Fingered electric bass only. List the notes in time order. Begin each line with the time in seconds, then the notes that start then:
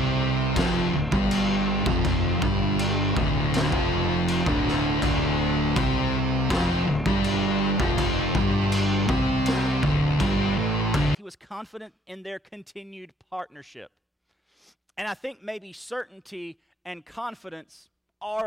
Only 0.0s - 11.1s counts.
Already playing: C2
0.57 F1
0.94 D1
1.12 G1
1.86 F1
2.42 G1
3.17 D1
3.72 F1
4.47 D1
5.02 D1
5.76 C2
6.50 F1
6.88 D1
7.06 G1
7.79 F1
8.35 G1
9.09 C2
9.83 D1
10.20 G1
10.57 A1
10.94 D1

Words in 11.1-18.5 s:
he was confident in their continued partnership. And I think maybe certainty and confidence are